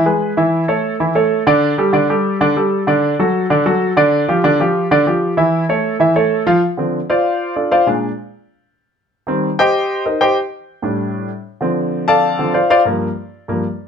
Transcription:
grand piano
0.06 G#3 G#4 B4
0.37 E3 E4 E5
0.68 A3 A4 C#5
1.00 E3 E4 E5
1.15 A3 A4 C#5
1.47 D3 D4 D5
1.78 G3 G4 A4
1.93 D3 D4 D5
2.10 G3 G4 A4
2.41 D3 D4 D5
2.56 G3 G4 A4
2.87 D3 D4 D5
3.19 F#3 F#4 A4
3.50 D3 D4 D5
3.66 F#3 F#4 A4
3.97 D3 D4 D5
4.28 F3 F4 G4
4.44 D3 D4 D5
4.60 F3 F4 G4
4.91 D3 D4 D5
5.06 F3 F4 G4
5.37 E3 E4 E5
5.69 A3 A4 C#5
6.00 E3 E4 E5
6.16 A3 A4 C#5
6.47 F3 F4 F5
6.77 D3 F3 C4
7.10 F4 C5 D5 F5
7.56 D4 F4 A4 D5
7.72 F4 C5 D5 F5
7.86 A#2 G#3 D4
9.27 D#3 G3 C4
9.59 G4 C5 D#5 G5
10.06 D#4 A#4 C5 D#5
10.21 G4 C5 D#5 G5
10.82 A2 G3 D4
11.61 D3 F3 C4
12.08 A4 D5 F5 A5
12.39 D3 F3 C4
12.54 F4 C5 D5 F5
12.70 F4 C5 D5 F5
12.85 G2 F3 A#3
13.48 G2 F3 A#3

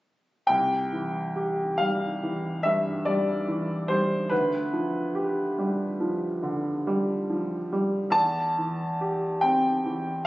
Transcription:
upright piano
0.47 C2 G5
0.92 E3
1.36 G4
1.78 G3 F5
2.23 E3
2.63 G2 E5
3.05 G3 D5
3.48 E3
3.88 G3 C5
4.30 D2 B4
4.73 F3
5.15 G4
5.58 G3
6.00 F3
6.43 D3
6.87 G3
7.30 F3
7.72 G3
8.10 E2 A5
8.58 E3
9.01 G4
9.41 C4 G5
9.85 E3

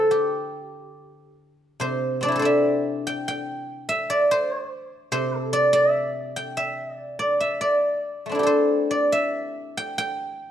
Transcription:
guzheng
Already playing: D3 A3 D4 E4 A4 C5 D5
0.11 G4
1.80 C3 C5
2.21 C4 D4 D5
2.28 E4 G4
2.36 A4 C5
2.42 D5 E5
3.07 G5
3.28 G5
3.89 E5
4.10 D5
4.31 C5
5.12 C3 C5
5.38 A4
5.53 D5
5.73 D5
5.91 E5
6.36 G5
6.57 E5
6.95 D5
7.19 D5
7.40 E5
7.61 D5
8.26 A3 C4
8.32 D4 E4
8.39 G4
8.43 A4 C5
8.91 D5
9.12 E5
9.77 G5
9.98 G5

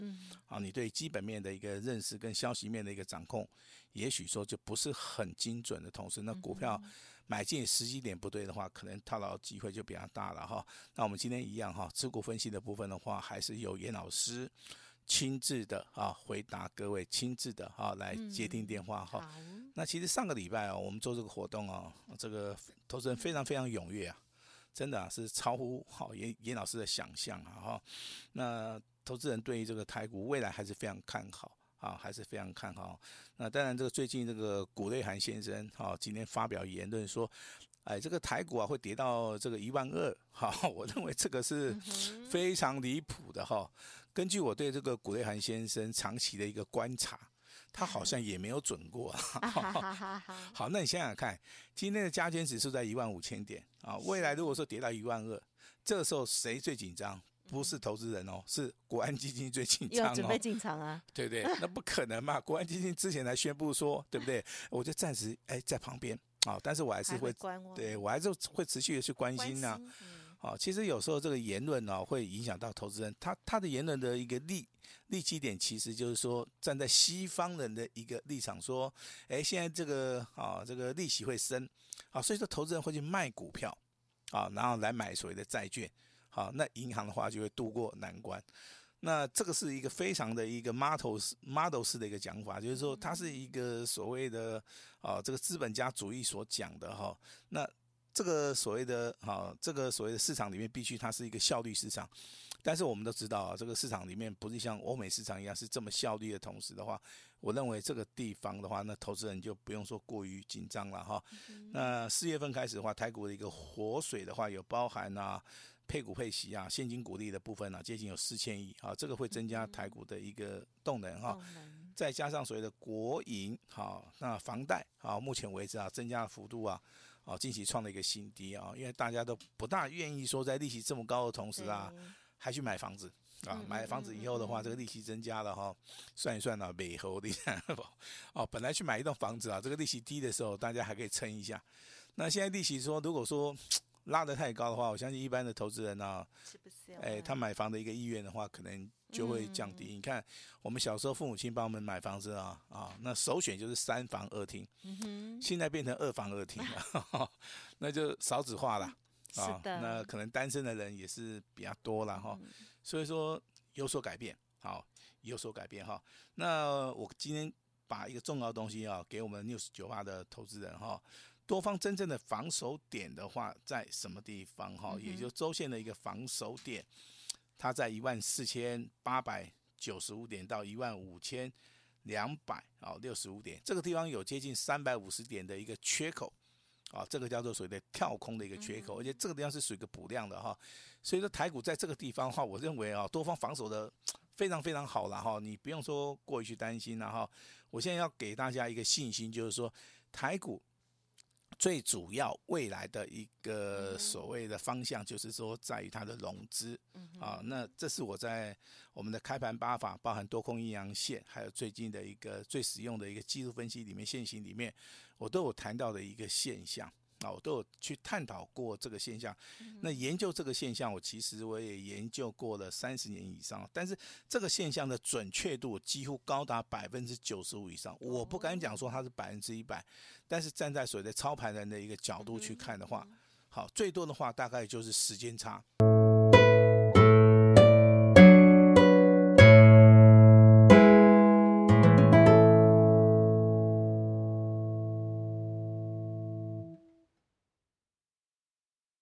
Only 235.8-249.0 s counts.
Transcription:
nylon-string guitar
Already playing: A2 A3 C#4 A4
236.33 B4
236.95 A2 A4
237.56 D5
238.16 F#3 D4 C#5
238.76 B4
239.38 A2 C#5
240.70 G#3 E4 B4
241.69 A2
241.83 E3
241.98 C#4
242.13 E4
242.26 A4

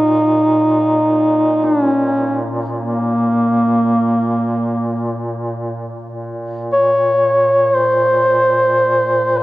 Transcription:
duduk
Already playing: A#2 D#4
1.65 D4
1.84 C#4
2.77 A#3
6.05 A#2
6.72 C#5
7.75 C5
9.38 B4

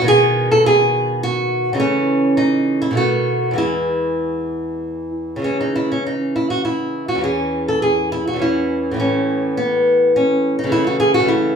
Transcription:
nylon-string guitar
0.01 B2 D#3
0.07 B3 G#4
0.51 A4
0.66 G#4
1.23 F#4
1.73 C#3 E3 D#4
1.78 A3 C#4
2.37 D#4
2.82 E4
2.91 B2 D#3
2.95 A3 F#4
3.51 E2 E3
3.56 G#3 E4
5.36 C#3 E3
5.42 G#3 C#4
5.61 D#4
5.76 E4
5.92 C#4
6.06 D#4
6.36 E4
6.50 F#4
6.65 E4
7.08 F#4
7.15 E2 E3
7.21 C#4 G#4
7.68 A4
7.82 G#4
8.12 E4
8.27 F#4
8.33 E2 E3
8.39 C#4 E4
8.91 A2 E3
8.96 A3 C#4
9.57 B3
10.16 C#4
10.59 D#4
10.64 C#3 E3
10.69 A3 E4
10.87 F#4
11.00 G#4
11.14 F#4
11.20 C#3 E3
11.25 A3 E4

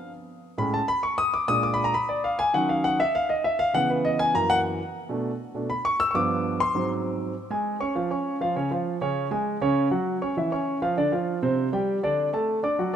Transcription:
grand piano
0.58 A2 G#3 C#4 B5
0.74 A5
0.88 B5
1.03 C#6
1.18 D#6
1.34 D6
1.48 A#2 G#3 D4 D#6
1.63 D6
1.74 B5
1.84 A#5
1.94 B5
2.09 D5
2.24 F5
2.39 G#5
2.54 D#3 F#3 C#4 F#5
2.69 F5
2.84 F#5
3.00 E5
3.15 F5
3.29 D#5
3.44 E5
3.59 F5
3.73 C#3 E3 B3 F#5
3.90 B4
4.05 D#5
4.19 G#5
4.34 F#2 E3 A#3 A#5
4.50 F#5
5.09 B2 A3 D4
5.54 B2 A3 D4
5.70 B5
5.85 C#6
6.00 E6
6.11 G2 C#6
6.15 F3 B3 D6
6.60 C6
6.75 G#2 F#3 C4
7.50 G#3 G#4 G#5
7.80 C#4 C#5 C#6
7.95 F3 F4 F5
8.11 C#4 C#5 C#6
8.41 F3 F4 F5
8.56 C#3 C#4 C#5
8.71 F3 F4 F5
9.01 C#3 C#4 C#5
9.31 G#3 G#4 G#5
9.61 C#3 C#4 C#5
9.91 F#3 F#4 F#5
10.21 C#4 C#5 C#6
10.37 E3 E4 E5
10.52 C#4 C#5 C#6
10.82 F3 F4 F5
10.97 D3 D4 D5
11.12 F3 F4 F5
11.42 C3 C4 C5
11.73 G3 G4 G5
12.03 D3 D4 D5
12.33 A3 A4 A5
12.63 D4 D5 D6
12.79 F#3 F#4 F#5

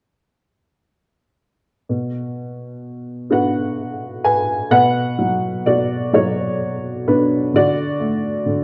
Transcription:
upright piano
1.89 B2
3.30 B3 D4 F#4 B4 F#5
4.24 B4 G#5
4.71 B2 B4 F#5
5.19 F#3
5.66 B2 F#4 D5
6.13 F#3 F#4 C#5
7.07 B2 D4 B4
7.54 D3 F#4 D5
8.00 A3
8.46 D3

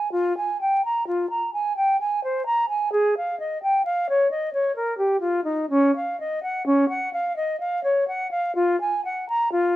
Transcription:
flute
Already playing: G#5
0.12 F4
0.37 G#5
0.61 G5
0.85 A#5
1.07 F4
1.30 A#5
1.54 G#5
1.77 G5
2.00 G#5
2.24 C5
2.46 A#5
2.69 G#5
2.92 G#4
3.17 F5
3.40 D#5
3.63 G5
3.85 F5
4.09 C#5
4.31 D#5
4.53 C#5
4.76 A#4
4.98 G4
5.21 F4
5.44 D#4
5.70 C#4
5.96 F5
6.20 D#5
6.43 F#5
6.66 C#4
6.89 F#5
7.13 F5
7.36 D#5
7.60 F5
7.84 C#5
8.08 F#5
8.31 F5
8.55 F4
8.81 G#5
9.05 F#5
9.29 A#5
9.52 F4

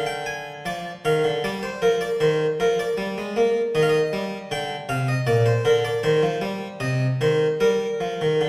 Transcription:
harpsichord
Already playing: D3
0.06 G5
0.26 G#5
0.66 F3 D5
1.05 D#3 F5
1.24 D3
1.44 G3 D5
1.63 C5
1.82 F3 A#4
2.01 D5
2.20 D#3 C5
2.60 F3 A#4
2.79 D5
2.98 G3
3.18 G#3
3.36 A#3
3.75 D#3 D#5
3.83 F5
3.89 D#5
4.13 G3
4.51 D3 G5
4.89 C3 F5
5.08 D#5
5.27 A#2 D5
5.46 C5
5.65 D3 A#4
5.85 D5
6.03 D#3 C5
6.23 F3
6.42 G3
6.80 C3 D#5
7.21 D#3 C5
7.60 G3 A#4
8.00 F3
8.21 D#3
8.41 D3

